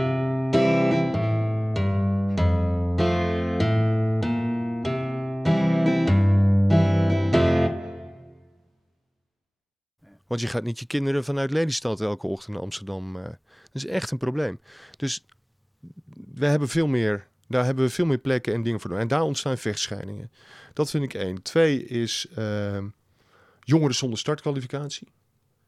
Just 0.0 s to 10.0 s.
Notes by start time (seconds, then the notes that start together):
Already playing: C3
0.53 E3 G3 C4 E4
0.91 C4 E4
1.14 A2
1.76 G2
2.37 F2
2.98 F3 A3 C4 F4
3.60 A2
4.22 A#2
4.85 C3
5.46 E3 G3 C4 E4
5.86 C4 E4
6.08 G2
6.70 E3 G3 C4 E4
7.10 C4 E4
7.33 F2 C3 F3 A3 C4 F4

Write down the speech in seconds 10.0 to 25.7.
Want je gaat niet je kinderen vanuit Lelystad elke ochtend naar Amsterdam. eh. dat is echt een probleem. Dus we hebben veel meer, daar hebben we veel meer plekken en dingen voor nodig. En daar ontstaan vechtscheidingen. Dat vind ik één. Twee is ehm, jongeren zonder startkwalificatie.